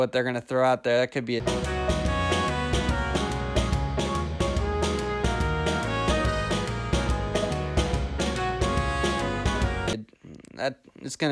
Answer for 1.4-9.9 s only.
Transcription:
Already playing: fingered electric bass B1, grand piano B2
1.46 grand piano B3 D#4 F#4 B4 D#5, snare, ride
1.62 fingered electric bass C#2, horn section F#3 B3 D#4 F#4, ride
1.88 fingered electric bass D#2, grand piano B3 D#4 F#4 B4 D#5, kick, snare, ride
2.05 fingered electric bass F2, horn section C#4 F#4 C#5, kick, ride
2.29 grand piano B3 D#4 F#4 B4 F5, snare, ride
2.38 grand piano B3 D#4 F#4 B4 D#5
2.47 fingered electric bass D2, horn section B3 B4, ride
2.71 grand piano B3 D#4 F#4 B4 F5, horn section B3 B4, kick, snare, ride
2.80 grand piano B3 D#4 F#4 B4 F#5
2.88 fingered electric bass C#2, grand piano C#3, horn section A#3 C#4 F#4 A#4, kick, ride
3.13 grand piano G#3 C#4 F#4 G#4 C#5, horn section G#3 C#4 G#4, snare, ride
3.30 fingered electric bass B1, ride
3.55 fingered electric bass A#1, grand piano G#3 C#4 F#4 G#4 D#5, kick, snare, ride
3.72 fingered electric bass C#2, grand piano C#3, kick, ride
3.97 grand piano G#3 C#4 F4 G#4 C#5, snare, ride
4.05 grand piano G#3 C#4 F4 G#4 C#5
4.14 fingered electric bass D#2, ride
4.39 fingered electric bass C#2, grand piano G#3 C#4 F4 G#4 C#5, kick, snare, ride
4.47 grand piano G#3 C#4 F4 G#4 C#5
4.55 fingered electric bass D#2, grand piano D#3, horn section D#4, kick, ride
4.59 horn section G#3 G#4
4.81 grand piano A#3 D#4 F#4 A#4 D#5, snare, ride
4.98 fingered electric bass B1, ride
5.23 fingered electric bass A#1, grand piano A#3 D#4 F#4 A#4 F5, horn section A#3 D#4 F#4 A#4, kick, snare, ride
5.40 fingered electric bass D#2, kick, ride
5.66 grand piano A#3 D#4 F#4 A#4 D#5, snare, ride
5.75 grand piano A#3 D#4 F#4 A#4 F5
5.83 fingered electric bass A1, horn section C#4 C#5, ride
6.08 grand piano A#3 D#4 F#4 A#4 D#5, horn section D#4 D#5, kick, snare, ride
6.17 grand piano A#3 D#4 F#4 A#4 C#5
6.24 fingered electric bass G#1, grand piano G#2, horn section D#4 G#4 B4 D#5, kick, ride
6.50 grand piano B3 D#4 G#4 B4 D#5, horn section B3 B4, snare, ride
6.67 fingered electric bass A#1, horn section A#3 A#4, ride
6.93 fingered electric bass B1, horn section A#3 A#4, grand piano B3 D#4 G#4 B4 C#5, kick, snare, ride
7.08 fingered electric bass G#1, horn section G#3 B3 D#4 G#4, kick, ride
7.34 grand piano B3 D#4 G#4 B4 D#5, snare, ride
7.42 grand piano B3 D#4 G#4 B4 D#5
7.50 fingered electric bass D2, horn section F#3 B3 D#4 F#4, ride
7.76 grand piano B3 D#4 G#4 B4 D#5, kick, snare, ride
7.85 grand piano B3 D#4 G#4 B4 F5
7.92 fingered electric bass C#2, grand piano C#3, kick, ride
8.18 grand piano A#3 C#4 F#4 A#4 C#5, snare, ride
8.35 fingered electric bass A#1, horn section F#3 F#4, ride
8.60 fingered electric bass F#1, grand piano A#3 C#4 F#4 A#4 C#5, horn section C#4 F4 G#4 C#5, kick, snare, ride
8.77 fingered electric bass C#2, grand piano C#3, kick, ride
9.03 grand piano G#3 C#4 F4 G#4 C#5, snare, ride
9.11 grand piano G#3 C#4 F4 G#4 C#5
9.19 fingered electric bass G1, horn section B3 B4, ride
9.45 grand piano G#3 C#4 F4 G#4 C#5, horn section B3 B4, kick, snare, ride
9.54 grand piano G#3 C#4 F4 G#4 C#5
9.61 fingered electric bass F#1, horn section A#3 C#4 F#4 A#4, kick, ride
9.87 grand piano A#3 C#4 F#4 A#4 C#5, horn section A#3 C#4 F#4 A#4, snare, ride

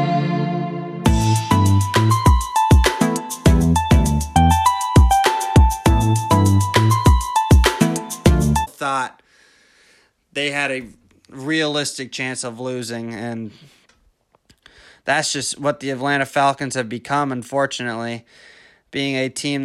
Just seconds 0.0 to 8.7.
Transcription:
Already playing: string section D3 F3 A3 F4
1.06 tine electric piano A2, synth stab E3 A3 B3 E4, synth bell A5, kick, closed hi-hat, crash, shaker
1.21 shaker
1.36 closed hi-hat, shaker
1.51 tine electric piano G2, synth stab E3 A3 B3 E4, synth bell B5, shaker
1.66 closed hi-hat, shaker
1.81 closed hi-hat, shaker
1.95 tine electric piano A2, synth bell B5, snare, clap, closed hi-hat
2.11 synth bell C6, shaker
2.26 synth bell B5, kick, closed hi-hat, shaker
2.41 closed hi-hat, shaker
2.56 synth bell A5, closed hi-hat, shaker
2.71 kick, shaker
2.85 snare, clap, closed hi-hat, shaker
3.01 synth stab E3 A3 B3 E4, closed hi-hat, shaker
3.16 closed hi-hat
3.31 shaker
3.46 tine electric piano E2, synth stab E3 G3 B3 E4, kick, closed hi-hat, shaker
3.61 shaker
3.76 synth bell A5, closed hi-hat, shaker
3.91 tine electric piano D2, synth stab E3 G3 B3 E4, kick, shaker
4.06 closed hi-hat, shaker
4.21 closed hi-hat, shaker
4.36 tine electric piano E2, synth bell G5, closed hi-hat
4.51 synth bell A5, shaker
4.66 synth bell B5, closed hi-hat, shaker
4.81 closed hi-hat, shaker
4.96 kick, closed hi-hat, shaker
5.11 synth bell G5, shaker
5.25 synth bell A5, snare, clap, closed hi-hat, shaker
5.41 closed hi-hat, shaker
5.56 kick, closed hi-hat
5.71 shaker
5.86 tine electric piano A2, synth stab E3 A3 B3 E4, synth bell A5, kick, closed hi-hat, shaker
6.01 shaker
6.16 closed hi-hat, shaker
6.31 tine electric piano G2, synth stab E3 A3 B3 E4, synth bell B5, shaker
6.46 closed hi-hat, shaker
6.61 closed hi-hat, shaker
6.75 tine electric piano A2, synth bell B5, snare, clap, closed hi-hat
6.91 synth bell C6, shaker
7.06 synth bell B5, kick, closed hi-hat, shaker
7.21 closed hi-hat, shaker
7.36 synth bell A5, closed hi-hat, shaker
7.51 kick, shaker
7.65 snare, clap, closed hi-hat, shaker
7.81 synth stab E3 A3 B3 E4, closed hi-hat, shaker
7.96 closed hi-hat
8.11 shaker
8.26 tine electric piano D2, synth stab F3 A3 D4 F4, kick, closed hi-hat, shaker
8.41 shaker
8.56 synth bell A5, closed hi-hat, shaker

